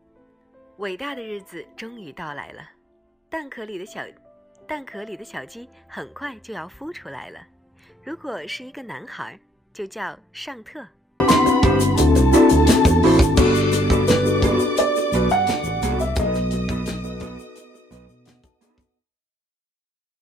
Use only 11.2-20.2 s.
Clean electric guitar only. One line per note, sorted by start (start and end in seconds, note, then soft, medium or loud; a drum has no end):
11.28 muted clean electric guitar stroke soft
11.46 muted clean electric guitar stroke soft
11.63 11.77 D4 medium
11.63 11.78 G4 medium
11.63 11.78 C5 medium
11.81 muted clean electric guitar stroke soft
11.99 muted clean electric guitar stroke soft
12.16 muted clean electric guitar stroke soft
12.34 12.48 E4 medium
12.34 12.48 F#4 medium
12.34 12.48 D5 medium
12.51 muted clean electric guitar stroke soft
12.69 muted clean electric guitar stroke soft
12.87 muted clean electric guitar stroke soft
13.04 13.18 E4 medium
13.04 13.18 F#4 medium
13.04 13.18 C5 medium
13.21 muted clean electric guitar stroke soft
13.38 13.52 B3 medium
13.38 13.53 F#4 medium
13.38 13.53 A4 medium
13.55 muted clean electric guitar stroke soft
13.73 muted clean electric guitar stroke soft
13.90 14.02 B3 medium
13.90 14.02 F#4 medium
13.90 14.01 A4 medium
14.09 muted clean electric guitar stroke soft
14.26 muted clean electric guitar stroke soft
14.43 14.63 B3 medium
14.43 14.61 F#4 medium
14.43 14.61 A4 medium
14.62 muted clean electric guitar stroke soft
14.79 muted clean electric guitar stroke soft
14.97 muted clean electric guitar stroke soft
15.14 15.27 B3 medium
15.14 15.28 F#4 medium
15.14 15.28 B4 medium
15.48 muted clean electric guitar stroke soft
15.67 muted clean electric guitar stroke soft
15.83 16.02 B3 medium
15.83 16.01 F#4 medium
15.83 15.99 A4 medium
16.01 muted clean electric guitar stroke soft
16.18 16.37 B3 medium
16.18 16.35 D#4 medium
16.18 16.34 A4 medium
16.35 muted clean electric guitar stroke soft
16.53 muted clean electric guitar stroke soft
16.70 16.82 B3 medium
16.70 16.81 D#4 medium
16.70 16.81 A4 medium
16.88 muted clean electric guitar stroke soft
17.05 muted clean electric guitar stroke soft
17.22 17.36 B3 medium
17.22 17.37 D#4 medium
17.22 17.37 A4 medium
17.40 muted clean electric guitar stroke soft
17.57 muted clean electric guitar stroke soft
17.74 muted clean electric guitar stroke soft
17.91 18.05 B3 medium
17.91 18.06 D#4 medium
17.91 18.06 B4 medium
18.11 muted clean electric guitar stroke soft
18.26 muted clean electric guitar stroke soft
18.44 muted clean electric guitar stroke soft
18.61 18.81 B3 medium
18.61 18.78 D#4 medium
18.61 18.77 A4 medium
18.79 muted clean electric guitar stroke soft